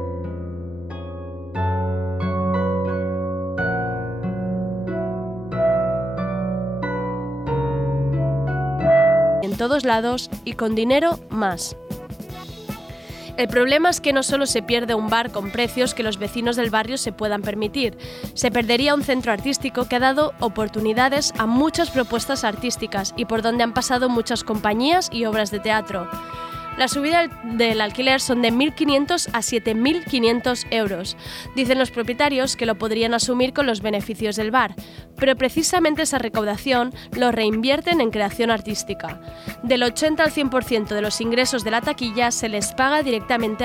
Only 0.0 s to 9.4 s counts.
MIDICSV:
0, 0, Header, 1, 2, 480
1, 0, Start_track
1, 0, Key_signature, 3, "minor"
1, 0, Tempo, 663717
1, 1112, Time_signature, 3, 2, 24, 8
1, 2076, Tempo, 703400
1, 2556, Key_signature, 2, "minor"
1, 2556, Tempo, 652884
1, 5916, Tempo, 701754
1, 6790, End_track
2, 0, Start_track
2, 0, Title_t, "Harp"
2, 0, Program_c, 0, 46
2, 0, Note_on_c, 0, 41, 58
2, 0, Note_on_c, 0, 56, 53
2, 0, Note_on_c, 0, 61, 49
2, 0, Note_on_c, 0, 68, 56
2, 0, Note_on_c, 0, 71, 65
2, 0, Note_on_c, 0, 73, 55
2, 0, Note_on_c, 0, 80, 74
2, 0, Note_on_c, 0, 83, 84
2, 0, Note_on_c, 0, 85, 65
2, 165, Note_off_c, 0, 56, 0
2, 174, Note_on_c, 0, 56, 51
2, 642, Note_off_c, 0, 61, 0
2, 642, Note_off_c, 0, 80, 0
2, 648, Note_off_c, 0, 68, 0
2, 649, Note_on_c, 0, 61, 47
2, 652, Note_on_c, 0, 80, 79
2, 657, Note_on_c, 0, 68, 59
2, 1117, Note_on_c, 0, 42, 69
2, 1123, Note_on_c, 0, 81, 87
2, 1130, Note_on_c, 0, 69, 64
2, 1134, Note_off_c, 0, 80, 0
2, 1136, Note_off_c, 0, 41, 0
2, 1136, Note_off_c, 0, 83, 0
2, 1137, Note_off_c, 0, 56, 0
2, 1138, Note_off_c, 0, 68, 0
2, 1140, Note_off_c, 0, 71, 0
2, 1583, Note_off_c, 0, 85, 0
2, 1592, Note_on_c, 0, 85, 103
2, 1599, Note_off_c, 0, 73, 0
2, 1602, Note_on_c, 0, 54, 66
2, 1607, Note_on_c, 0, 73, 68
2, 1835, Note_on_c, 0, 83, 97
2, 1843, Note_on_c, 0, 71, 73
2, 2056, Note_off_c, 0, 61, 0
2, 2059, Note_on_c, 0, 61, 58
2, 2066, Note_off_c, 0, 85, 0
2, 2076, Note_off_c, 0, 73, 0
2, 2076, Note_on_c, 0, 66, 55
2, 2084, Note_on_c, 0, 73, 60
2, 2092, Note_on_c, 0, 85, 73
2, 2241, Note_off_c, 0, 83, 0
2, 2556, Note_on_c, 0, 34, 73
2, 2558, Note_on_c, 0, 90, 105
2, 2563, Note_on_c, 0, 78, 80
2, 2580, Note_off_c, 0, 42, 0
2, 2580, Note_off_c, 0, 71, 0
2, 2581, Note_off_c, 0, 81, 0
2, 2585, Note_off_c, 0, 69, 0
2, 3030, Note_off_c, 0, 54, 0
2, 3038, Note_on_c, 0, 54, 65
2, 3500, Note_off_c, 0, 66, 0
2, 3509, Note_on_c, 0, 66, 58
2, 3512, Note_on_c, 0, 64, 59
2, 3982, Note_on_c, 0, 35, 73
2, 3985, Note_on_c, 0, 88, 96
2, 3995, Note_on_c, 0, 76, 73
2, 4010, Note_off_c, 0, 64, 0
2, 4010, Note_off_c, 0, 85, 0
2, 4011, Note_off_c, 0, 34, 0
2, 4011, Note_off_c, 0, 61, 0
2, 4015, Note_off_c, 0, 73, 0
2, 4458, Note_off_c, 0, 54, 0
2, 4465, Note_on_c, 0, 54, 62
2, 4467, Note_on_c, 0, 86, 87
2, 4472, Note_on_c, 0, 74, 66
2, 4808, Note_off_c, 0, 88, 0
2, 4940, Note_off_c, 0, 66, 0
2, 4942, Note_on_c, 0, 62, 52
2, 4947, Note_on_c, 0, 66, 53
2, 4947, Note_on_c, 0, 83, 84
2, 4950, Note_on_c, 0, 71, 64
2, 5415, Note_on_c, 0, 37, 73
2, 5422, Note_on_c, 0, 82, 93
2, 5425, Note_off_c, 0, 90, 0
2, 5426, Note_on_c, 0, 70, 71
2, 5430, Note_off_c, 0, 78, 0
2, 5439, Note_off_c, 0, 86, 0
2, 5442, Note_off_c, 0, 74, 0
2, 5444, Note_off_c, 0, 35, 0
2, 5444, Note_off_c, 0, 62, 0
2, 5444, Note_off_c, 0, 83, 0
2, 5446, Note_off_c, 0, 71, 0
2, 5900, Note_on_c, 0, 61, 49
2, 5904, Note_on_c, 0, 64, 54
2, 6139, Note_on_c, 0, 78, 81
2, 6140, Note_off_c, 0, 66, 0
2, 6148, Note_on_c, 0, 66, 62
2, 6356, Note_on_c, 0, 38, 61
2, 6357, Note_off_c, 0, 76, 0
2, 6362, Note_off_c, 0, 54, 0
2, 6366, Note_on_c, 0, 54, 41
2, 6366, Note_on_c, 0, 76, 74
2, 6367, Note_off_c, 0, 64, 0
2, 6371, Note_on_c, 0, 59, 43
2, 6373, Note_off_c, 0, 59, 0
2, 6374, Note_on_c, 0, 59, 43
2, 6378, Note_on_c, 0, 62, 47
2, 6378, Note_on_c, 0, 64, 54
2, 6382, Note_off_c, 0, 62, 0
2, 6385, Note_on_c, 0, 62, 40
2, 6391, Note_off_c, 0, 61, 0
2, 6392, Note_off_c, 0, 37, 0
2, 6395, Note_off_c, 0, 59, 0
2, 6395, Note_off_c, 0, 82, 0
2, 6397, Note_off_c, 0, 70, 0
2, 6405, Note_off_c, 0, 62, 0
2, 6790, Note_off_c, 0, 38, 0
2, 6790, Note_off_c, 0, 54, 0
2, 6790, Note_off_c, 0, 64, 0
2, 6790, Note_off_c, 0, 66, 0
2, 6790, Note_off_c, 0, 76, 0
2, 6790, Note_off_c, 0, 78, 0
2, 6790, End_track
0, 0, End_of_file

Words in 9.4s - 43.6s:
en todos lados y con dinero más. El problema es que no solo se pierde un bar con precios que los vecinos del barrio se puedan permitir, se perdería un centro artístico que ha dado oportunidades a muchas propuestas artísticas y por donde han pasado muchas compañías y obras de teatro. La subida del alquiler son de 1.500 a 7.500 euros. Dicen los propietarios que lo podrían asumir con los beneficios del bar, pero precisamente esa recaudación lo reinvierten en creación artística. Del 80 al 100% de los ingresos de la taquilla se les paga directamente